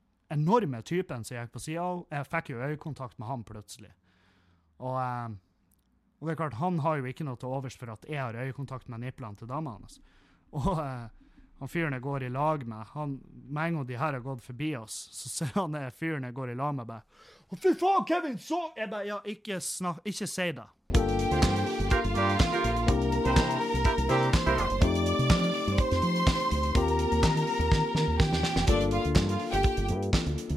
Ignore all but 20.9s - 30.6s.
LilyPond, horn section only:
\new Staff \with { instrumentName = "Horn section" } { \time 4/4 \key g \minor \tempo 4 = 124 r8. <c' f' g' c''>8. r8 <bes f' g' bes'>16 r16 <g bes d' g'>8 r16 <bes f' g' bes'>8 r16 | r8. <c' e' g' c''>8. r8 <bes e' g' bes'>16 r16 <g c' e' g'>8 r16 <bes e' g' bes'>8 r16 | r1 | r1 |
r1 | }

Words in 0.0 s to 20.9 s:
enorme typen som gikk på sida av, jeg fikk jo øyekontakt med han plutselig. Og, eh, og, det er klart, han har jo ikke noe til overs for at jeg har øyekontakt med niplene til dama hans. Og eh, han fyren jeg går i lag med, han, med en gang de her har gått forbi oss, så ser han det fyren jeg går i lag med, bare 'Å, fy faen, Kevin, så Jeg bare Ja, ikke, snak, ikke si det.